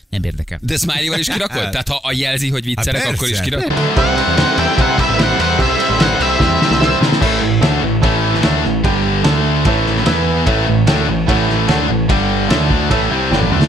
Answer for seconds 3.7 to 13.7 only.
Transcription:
Already playing: D4 F#4 A4 D5
3.76 D3 F#3 A3 D4 E5, ride
3.96 C2 C3 G3 C4 E4 G4 C5 E5 F#5, kick, ride
4.16 C3 G3 C4 E4 G4 C5 E5, ride
4.27 E2
4.37 C3 G3 C4 E4 G4 C5 G5, snare, ride
4.57 E2 C3 G3 C4 E4 E5 G5, ride
4.76 C3 G3 C4 E4 G4 C5 E5, kick, ride
4.81 F#5
4.98 C3 G3 C4 E4 B4 E5, kick, ride
5.09 A1
5.18 C3 G3 C4 E4 G4 C5 E5, snare, ride
5.23 F#5
5.30 snare
5.38 E2 C3 G3 C4 E4 C5 F#5, ride
5.58 C2 C3 G3 C4 E4 G4 C5 E5, kick, ride
5.78 C3 G3 C4 E4 G4 C5 D5, ride
5.90 A1
5.98 C3 G3 C4 E4 G4 C5 F#5, snare, ride
6.02 C5 F#5
6.19 C2 C3 G3 C4 E4 C5 E5, ride
6.38 E2 C3 G3 C4 E4 G4 C5 E5, kick, snare
6.60 C3 G3 C4 E4, snare
6.71 C2, snare
6.80 C3 G3 C4 E4 G4 C5 E5, snare
7.00 C3 G3 C4 E4, snare
7.12 snare
7.20 A1 A2 E3 A3 E4 A4 C#5 E5, kick, crash
7.41 A1 A2 E3
7.60 D2 D3 A3 D4 E4 A4 C#5 E5, snare, ride bell
7.83 A1 A2 E3
8.01 A1 A2 E3 A3 E4 A4 C#5 E5, kick, ride bell
8.34 snare
8.42 D2 D3 A3 D4 E4 A4 C#5 E5, snare, ride bell
8.64 A1 A2 E3, snare
8.84 G1 G2 D3 G3 D4 G4 D5 G5, kick, ride bell
9.23 D2 D3 A3 D4 A4 D5 A5, snare, ride bell
9.65 A1 A2 E3 A3 E4 A4 C#5 E5, kick, ride bell
9.86 snare
9.97 snare
10.06 E2 E3 B3 E4 B4 E5, snare, ride bell
10.45 A1 A2 E3 A3 E4 A4 C#5 E5, kick, ride bell
10.68 A1 A2 E3
10.86 D2 D3 A3 D4 E4 A4 C#5 G5, snare, ride bell
11.06 A1 A2 E3
11.26 A1 A2 E3 A3 E4 A4 C#5 F#5, kick, ride bell
11.49 snare
11.67 D2 D3 A3 D4 E4 A4 C#5 F#5, snare, ride bell
11.88 A1 A2 E3
12.09 G1 G2 D3 G3 D4 G4 D5 G5, kick, ride bell
12.48 D2 D3 A3 D4 E4 A4 C#5 E5, snare, ride bell
12.69 D2 D3 A3 D4, kick
12.90 A1 A2 E3 A3 E4 A4 C#5 E5, kick, ride bell
13.10 C2 C3 G3 C4
13.31 G1 G2 D3 G3 E4 A4 C#5 G5, snare
13.42 mid tom
13.51 D2 D3 A3 D4, mid tom
13.62 snare

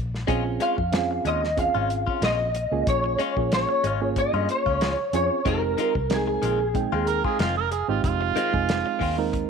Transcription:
Already playing: A#1
0.14 snare
0.27 A#1 G#3 C4 C#4 F4 G#4, kick, closed hi-hat
0.45 muted clean electric guitar stroke
0.60 G#3 C#4 F4 F5, closed hi-hat
0.78 F2, muted clean electric guitar stroke, kick
0.92 C4 C#4 F4 G#4, snare, closed hi-hat
1.11 muted clean electric guitar stroke
1.25 D#2 G#3 C#4 F4 D#5, closed hi-hat
1.43 muted clean electric guitar stroke, snare
1.57 C4 C#4 F4 G#4 F5, muted clean electric guitar stroke, kick, closed hi-hat
1.75 G#1 G#3 C#4 F4
1.90 muted clean electric guitar stroke, closed hi-hat
2.07 C#4 F4, muted fingered electric bass stroke, kick
2.22 A#1 G#3 C#4 F4 D#5, snare, closed hi-hat
2.40 muted clean electric guitar stroke
2.55 muted clean electric guitar stroke, closed hi-hat
2.72 C#2 A#3 C#4 F4 G#4
2.87 A#1 C#5, kick, closed hi-hat
3.04 muted clean electric guitar stroke
3.19 G#3 C#4 F4, closed hi-hat
3.36 A#1 A#3 C#4 F4 G#4, muted clean electric guitar stroke, kick
3.52 C#5, snare, closed hi-hat
3.69 muted clean electric guitar stroke
3.84 G#1 G#3 C#4 F4, closed hi-hat
4.01 A#3 C#4 F4 G#4, muted clean electric guitar stroke
4.16 D#5, muted clean electric guitar stroke, kick, closed hi-hat
4.33 G2 G#3 C#4 F4
4.49 C#5, muted clean electric guitar stroke, closed hi-hat
4.66 C#2 C#4 F4, kick
4.81 G#3 C#4 F4, snare, closed hi-hat
4.99 muted clean electric guitar stroke
5.13 F2 C4 C#4 F4 G#4 C#5, muted clean electric guitar stroke, closed hi-hat
5.45 F1 D#3 G#3 C4 D#4 F4 G4 A#4, kick, closed hi-hat
5.63 muted clean electric guitar stroke
5.78 D#3 G#3 C4 F4, closed hi-hat
5.95 C2, muted clean electric guitar stroke, kick
6.10 G#3 C4 D#4 G#4 A#4, snare, closed hi-hat
6.27 muted clean electric guitar stroke
6.42 A#1 D#3 G#3 C4 F4, closed hi-hat
6.60 muted clean electric guitar stroke
6.74 G#3 C4 D#4 G5, muted clean electric guitar stroke, kick, closed hi-hat
6.92 D#2 D#3 G#3 C4 F4
7.07 A#4, muted clean electric guitar stroke, closed hi-hat
7.24 G#3 C4 F4 G#4, kick
7.39 F1 D#3 G#3 C4 F4, snare, closed hi-hat
7.57 A#4, muted clean electric guitar stroke
7.71 G#4, muted clean electric guitar stroke, closed hi-hat
7.88 G#1 G#3 C4 D#4 F4 G4
8.04 F1 F4, kick, closed hi-hat
8.21 muted clean electric guitar stroke
8.36 D#3 G#3 C4 F4, closed hi-hat
8.53 F1 G#3 C4 D#4 G#4, muted clean electric guitar stroke, kick
8.69 snare, closed hi-hat
8.86 muted clean electric guitar stroke
8.99 D#2 D#3 G#3 C4 F4, kick, open hi-hat
9.17 G#3 C4 D#4 A#4, muted clean electric guitar stroke
9.32 muted clean electric guitar stroke, kick, closed hi-hat

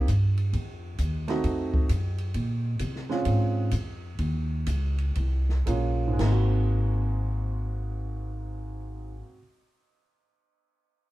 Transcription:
0.08 G2, kick, hi-hat pedal, ride
0.37 ride
0.53 F2, kick, ride
0.98 D#2, kick, hi-hat pedal, ride
1.28 A3 C4 D#4 F#4, snare, ride
1.44 F2, kick, ride
1.74 kick
1.89 F#2, kick, hi-hat pedal, ride
2.18 ride
2.34 A#2, kick, ride
2.79 C3, kick, hi-hat pedal, ride
2.95 snare
3.09 G#3 C4 C#4 F4, snare
3.25 G#2, kick, ride
3.71 F2, kick, hi-hat pedal, ride
4.18 D#2, kick, ride
4.66 C#2, kick, hi-hat pedal, ride
4.98 ride
5.15 C2, kick, ride
5.49 snare
5.66 A#1 G#3 A#3 C#4 F4, kick, hi-hat pedal, ride
6.08 G#2
6.13 G#3
6.19 G#1 A#3, snare, crash
6.26 C4
6.32 F#4

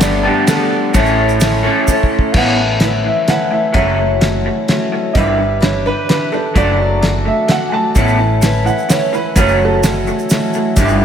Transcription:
Already playing: G1 G3 B3 D4 A4
0.00 A3 B3 G4 D5, snare, ride, shaker
0.23 G3 B3 D4 G4 A4
0.47 A3 B3 G4 A4 D5, snare, ride, shaker
0.93 A1 A2 A3 C#4 E4 A4 C#5, kick, ride, shaker
1.06 shaker
1.29 shaker
1.40 A3 C#4 E4 C#5, snare, ride, shaker
1.63 A2 A3 C#4 E4 A4
1.87 A3 C#4 E4 C#5, kick, shaker
2.03 kick
2.19 kick
2.32 A1 A2 E3 A3 B3 C#4 E4 F5, kick, crash
2.36 B4 F#5
2.58 E3
2.80 A2 E3 A3 E4, snare, closed hi-hat
2.84 C#4 B4
3.04 A2 E3 E5
3.28 A2 E3 A3 C#4 E4 B4 F#5, snare, closed hi-hat
3.51 A2 E3 E5
3.73 F#1 F#2 E3 F#3 A3 C#4 F#4 C#5 E5, kick, closed hi-hat
3.98 F#3 A3
4.21 E3 F#3 A3 C#4 F#4, snare, closed hi-hat
4.45 F#3 A3
4.68 E3 F#3 A3 C#4 F#4, snare, closed hi-hat
4.92 F#3 A3
5.13 G1 G2 D3 E3 G3 D4 G4 B4 D#5, kick, closed hi-hat
5.18 E5
5.39 G2 D3
5.61 G2 D3 E3 D4 G4 B4 C#5, snare, closed hi-hat
5.86 G2 D3 D4 G4 B4
6.09 G2 D3 E3 D4 G4 B4, snare, closed hi-hat
6.32 G2 D3 D4 G4 A4 B4
6.54 F#1 F#2 F#3 A3 D4 F#4 A4 D5, kick, closed hi-hat
6.78 F#3 A3
7.01 F#3 A3 D4 A4, snare, closed hi-hat
7.05 F#4
7.25 F#3 A3 E5
7.48 F#3 A3 D4 A4 F#5, snare, closed hi-hat
7.52 F#4
7.69 F#3 A3 G#5
7.74 A5
7.95 A1 A2 E3 A3 B3 C#4 E4 B4, kick, closed hi-hat, shaker
8.08 shaker
8.18 A2 E3
8.41 A2 E3 A3 C#4 E4 B4, snare, closed hi-hat, shaker
8.65 A2 E3 F#5, shaker
8.78 shaker
8.89 A2 E3 A3 C#4 E4 C#5, snare, closed hi-hat, shaker
8.93 B4
9.13 A2 E3 C#4 E4 B4, shaker
9.36 F#1 F#2 E3 F#3 A3 C#4 F#4, kick, closed hi-hat, shaker
9.40 C#5
9.48 shaker
9.60 F#3 A3
9.65 A4
9.83 E3 F#3 A3 C#4 F#4, snare, closed hi-hat, shaker
10.07 F#3 A3, shaker
10.19 shaker
10.30 E3 F#3 A3 C#4 F#4, snare, closed hi-hat, shaker
10.53 F#3 A3, shaker
10.76 G1 G2 D3 E3 G3 D4 G4 B4, kick, closed hi-hat, shaker
10.89 shaker
11.01 G2 D3

